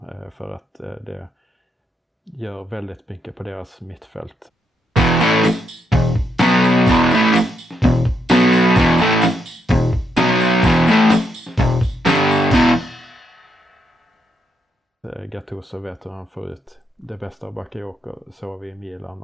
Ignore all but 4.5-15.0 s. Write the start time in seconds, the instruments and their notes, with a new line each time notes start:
4.96 overdriven electric guitar E2 B2 E3, kick, open hi-hat, tambourine
5.20 overdriven electric guitar A2 E3 A3, tambourine
5.43 snare, open hi-hat, tambourine
5.68 tambourine
5.92 overdriven electric guitar E2 B2, kick, open hi-hat
6.15 kick
6.38 overdriven electric guitar B2 F#3 B3, snare, open hi-hat, tambourine
6.64 tambourine
6.86 overdriven electric guitar E2 B2, kick, open hi-hat, tambourine
6.90 overdriven electric guitar E3
7.11 overdriven electric guitar A2 E3 A3, tambourine
7.33 snare, open hi-hat, tambourine
7.58 tambourine
7.71 snare
7.82 overdriven electric guitar E2 B2, kick, open hi-hat
8.05 kick
8.29 overdriven electric guitar B2 F#3 B3, snare, open hi-hat, tambourine
8.52 tambourine
8.76 overdriven electric guitar E2 B2 E3, kick, open hi-hat, tambourine
8.98 overdriven electric guitar A2 E3, tambourine
9.02 overdriven electric guitar A3
9.22 snare, open hi-hat, tambourine
9.46 tambourine
9.69 overdriven electric guitar E2 B2, kick, open hi-hat
9.93 kick
10.17 overdriven electric guitar B2 F#3 B3, snare, open hi-hat, tambourine
10.40 tambourine
10.62 overdriven electric guitar E2 B2, kick, open hi-hat, tambourine
10.67 overdriven electric guitar E3
10.87 overdriven electric guitar A2 E3 A3, tambourine
11.09 snare, open hi-hat, tambourine
11.34 tambourine
11.46 snare
11.57 overdriven electric guitar E2 B2, kick, open hi-hat, tambourine
11.81 kick, tambourine
12.05 overdriven electric guitar G2 D3 G3, snare, open hi-hat, tambourine
12.31 tambourine
12.51 overdriven electric guitar E2 B2 E3, kick, crash, tambourine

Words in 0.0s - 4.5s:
Eh, för att eh, det gör väldigt mycket på deras mittfält.